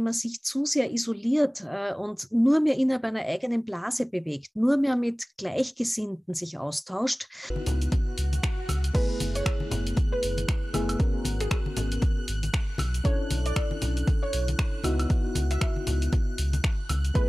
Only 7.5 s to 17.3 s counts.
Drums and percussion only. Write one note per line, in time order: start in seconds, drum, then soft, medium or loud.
7.56 high conga medium
7.66 open hi-hat loud
7.66 low conga medium
7.66 shaker medium
7.82 closed hi-hat medium
7.82 shaker soft
7.92 kick loud
7.92 closed hi-hat medium
7.92 high conga medium
7.92 shaker soft
8.18 open hi-hat loud
8.18 shaker medium
8.33 closed hi-hat medium
8.33 high conga medium
8.33 shaker soft
8.43 finger snap loud
8.43 kick loud
8.43 closed hi-hat soft
8.43 shaker soft
8.69 open hi-hat loud
8.69 high conga medium
8.69 high woodblock medium
8.69 shaker medium
8.84 closed hi-hat medium
8.84 shaker soft
8.95 kick loud
8.95 closed hi-hat medium
8.95 crash medium
8.95 shaker soft
9.20 open hi-hat loud
9.20 high conga medium
9.20 shaker medium
9.35 closed hi-hat medium
9.35 shaker soft
9.46 finger snap loud
9.46 kick loud
9.46 closed hi-hat medium
9.46 high woodblock medium
9.46 shaker soft
9.60 high conga medium
9.71 open hi-hat loud
9.71 low conga medium
9.71 shaker medium
9.87 closed hi-hat medium
9.87 shaker soft
9.97 kick loud
9.97 closed hi-hat medium
9.97 high conga medium
9.97 shaker soft
10.23 open hi-hat loud
10.23 shaker medium
10.38 closed hi-hat medium
10.38 high conga medium
10.38 shaker soft
10.48 finger snap loud
10.48 kick loud
10.48 closed hi-hat soft
10.48 shaker soft
10.74 open hi-hat loud
10.74 high conga loud
10.74 high woodblock medium
10.74 shaker medium
10.89 closed hi-hat medium
10.89 high woodblock medium
10.89 shaker soft
11.00 kick loud
11.00 closed hi-hat medium
11.00 shaker soft
11.25 open hi-hat loud
11.25 high conga medium
11.25 shaker medium
11.40 finger snap soft
11.40 closed hi-hat medium
11.40 shaker soft
11.51 finger snap loud
11.51 kick loud
11.51 closed hi-hat medium
11.51 high woodblock medium
11.51 shaker soft
11.66 high conga medium
11.77 open hi-hat loud
11.77 low conga medium
11.77 shaker medium
11.92 closed hi-hat medium
11.92 shaker soft
12.02 kick loud
12.02 closed hi-hat medium
12.02 high conga medium
12.02 shaker soft
12.28 open hi-hat loud
12.28 shaker medium
12.43 closed hi-hat medium
12.43 high conga medium
12.43 shaker soft
12.54 finger snap loud
12.54 kick loud
12.54 closed hi-hat soft
12.54 shaker soft
12.78 open hi-hat loud
12.78 high conga loud
12.78 high woodblock medium
12.78 shaker medium
12.94 closed hi-hat medium
12.94 shaker soft
13.05 kick loud
13.05 closed hi-hat medium
13.05 shaker soft
13.31 open hi-hat loud
13.31 high conga medium
13.31 shaker medium
13.46 closed hi-hat medium
13.46 shaker soft
13.56 finger snap loud
13.56 kick loud
13.56 closed hi-hat medium
13.56 high woodblock medium
13.56 shaker soft
13.71 high conga medium
13.82 open hi-hat loud
13.82 low conga medium
13.82 shaker medium
13.97 closed hi-hat medium
13.97 shaker soft
14.07 kick loud
14.07 closed hi-hat medium
14.07 high conga loud
14.07 shaker soft
14.33 open hi-hat loud
14.33 shaker medium
14.48 closed hi-hat medium
14.48 high conga medium
14.48 shaker soft
14.59 finger snap loud
14.59 kick loud
14.59 closed hi-hat soft
14.59 shaker soft
14.84 open hi-hat loud
14.84 high conga medium
14.84 high woodblock medium
14.84 shaker medium
15.00 closed hi-hat medium
15.00 high woodblock medium
15.00 shaker soft
15.10 kick loud
15.10 closed hi-hat medium
15.10 shaker soft
15.35 open hi-hat loud
15.35 high conga medium
15.35 shaker medium
15.51 finger snap soft
15.51 closed hi-hat soft
15.51 shaker soft
15.61 finger snap loud
15.61 kick loud
15.61 closed hi-hat medium
15.61 high woodblock medium
15.61 shaker soft
15.76 high conga medium
15.87 open hi-hat loud
15.87 low conga medium
15.87 shaker medium
16.02 closed hi-hat medium
16.02 shaker soft
16.13 kick loud
16.13 closed hi-hat medium
16.13 high conga loud
16.13 shaker soft
16.38 open hi-hat loud
16.38 shaker medium
16.53 closed hi-hat soft
16.53 high conga medium
16.53 shaker soft
16.64 finger snap loud
16.64 kick loud
16.64 closed hi-hat soft
16.64 shaker soft
16.89 open hi-hat loud
16.89 high conga loud
16.89 high woodblock medium
16.89 shaker medium
17.05 closed hi-hat medium
17.05 shaker soft
17.15 kick loud
17.15 closed hi-hat medium
17.15 shaker soft